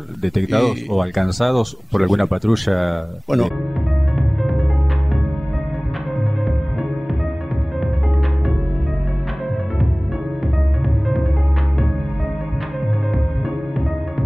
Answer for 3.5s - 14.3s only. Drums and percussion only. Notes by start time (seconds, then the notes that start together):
3.76 kick, closed hi-hat
4.07 closed hi-hat
4.18 kick
4.28 closed hi-hat
4.49 kick
4.60 closed hi-hat
4.80 closed hi-hat
4.91 cross-stick, clap, open hi-hat
5.12 kick, closed hi-hat
5.43 closed hi-hat
5.74 closed hi-hat
5.95 clap, closed hi-hat
6.16 closed hi-hat
6.26 closed hi-hat
6.47 kick
6.57 closed hi-hat
6.64 closed hi-hat
6.71 closed hi-hat
6.78 closed hi-hat
7.10 kick, closed hi-hat
7.41 closed hi-hat
7.51 kick
7.62 closed hi-hat
7.82 kick
7.93 closed hi-hat
8.14 cross-stick, closed hi-hat
8.24 cross-stick, clap, closed hi-hat
8.45 kick, closed hi-hat
8.76 closed hi-hat
9.07 closed hi-hat
9.28 clap, closed hi-hat
9.49 closed hi-hat
9.59 closed hi-hat
9.80 kick
9.91 closed hi-hat
9.98 closed hi-hat
10.05 closed hi-hat
10.12 closed hi-hat
10.43 kick, closed hi-hat
10.74 closed hi-hat
10.84 kick
10.95 closed hi-hat
11.16 kick
11.26 closed hi-hat
11.47 closed hi-hat
11.57 cross-stick, clap, open hi-hat
11.78 kick, closed hi-hat
12.09 closed hi-hat
12.41 closed hi-hat
12.62 clap, closed hi-hat
12.82 closed hi-hat
12.93 closed hi-hat
13.14 kick
13.24 closed hi-hat
13.31 closed hi-hat
13.38 closed hi-hat
13.45 closed hi-hat
13.76 kick, closed hi-hat
14.07 closed hi-hat
14.18 kick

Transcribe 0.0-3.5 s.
detectados o alcanzados por alguna patrulla Bueno,